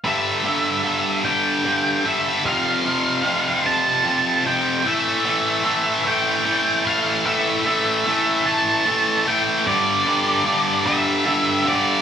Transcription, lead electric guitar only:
X:1
M:6/8
L:1/8
Q:3/8=50
K:Gmix
V:1 name="Lead electric guitar"
e3 g2 e | f3 a2 g | e3 g2 f | e3 a2 g |
d3 e2 d |]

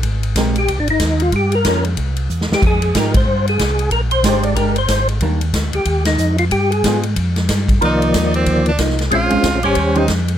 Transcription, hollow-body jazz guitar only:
X:1
M:4/4
L:1/8
Q:"Swing" 1/4=185
K:Cm
V:1 name="Hollow-body jazz guitar"
z2 [A,CGB] z4 z | z2 [F,B,_D] z4 z | z2 [F,A,EG] z4 z | z2 [A,DG]2 [A,DG] z3 |
[E,G,B,D] z6 z | z2 [G,=B,FA] z4 z | z6 [F,B,E] z | z [A,_DF] z3 [E,DGc] z2 |]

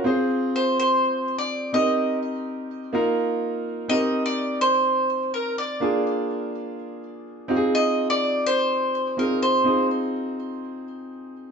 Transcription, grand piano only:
X:1
M:4/4
L:1/8
Q:1/4=125
K:Cm
V:1 name="Grand piano"
[CFAc]6- [CFAc] [CEGB]- | [CEGB]4 [B,EFB]4 | [CEGB]8 | [B,DFA]6- [B,DFA] [CEFGA]- |
[CEFGA]6 [CEFA]2 | [CEFA]8 |]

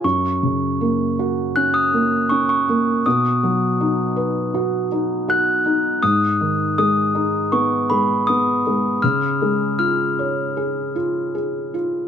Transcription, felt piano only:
X:1
M:4/4
L:1/8
Q:1/4=80
K:F#
V:1 name="Felt piano"
F,, C, A, F C A, C A, | B,, F, D B F D F D | G,, D, G, D B, G, B, G, | C, G, E c G E G E |]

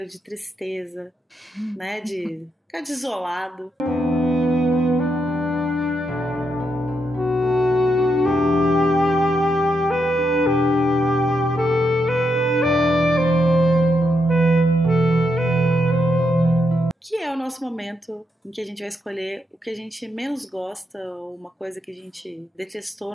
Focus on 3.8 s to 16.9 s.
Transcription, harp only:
X:1
M:4/4
L:1/16
Q:1/4=55
K:Em
V:1 name="Harp"
[E,,B,D] G, B, C B, G, B, D B,,, A, B, C B, A, B, D | E,, G, B, C B, G, B, D B,, G, B, C B, G, B, D | E,, E, B, C B, E, B, E B,, E, B, C B, E, B, E |]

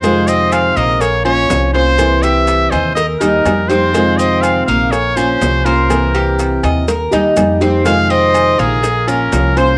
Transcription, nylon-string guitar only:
X:1
M:4/4
L:1/8
Q:1/4=123
K:Fm
V:1 name="Nylon-string guitar"
[C,E,A,CF]4 z [B,DF] [F,B,DF] [B,DF] | [C,=E,B,C=E]4 z [G,B,_EG] [G,B,EG] [G,B,EG] | [C,E,A,CF]4 z [B,DF] [F,B,DF] [B,DF] | [C,=E,B,C=E]4 z [G,B,_EG] [G,B,EG] [G,B,EG] |
[C,E,A,CF]4 z [B,DF] [F,B,DF] [B,DF] |]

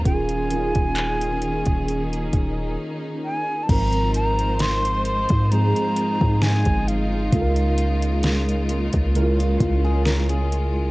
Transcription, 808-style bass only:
X:1
M:4/4
L:1/16
Q:"Swing 16ths" 1/4=66
K:Ab
V:1 name="808-style bass" clef=bass
E,,,3 E,,,4 E,,,3 E,,,2 z4 | A,,,6- A,,, A,,2 z2 A,,2 G,,,3 | D,,6- D,, D,,3 D,,6 |]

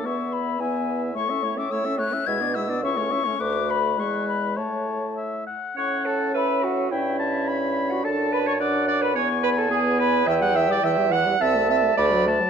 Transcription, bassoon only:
X:1
M:2/4
L:1/8
Q:1/4=106
K:A
V:1 name="Bassoon" clef=bass
E,,4 | A,,4 | B,,2 C,,2 | D,,2 E,,2 |
A,,3 z | A,,4 | =G,,4 | F,,4 |
E,,4 | [K:Em] E,,2 E,,2 | C,,2 D,,2 |]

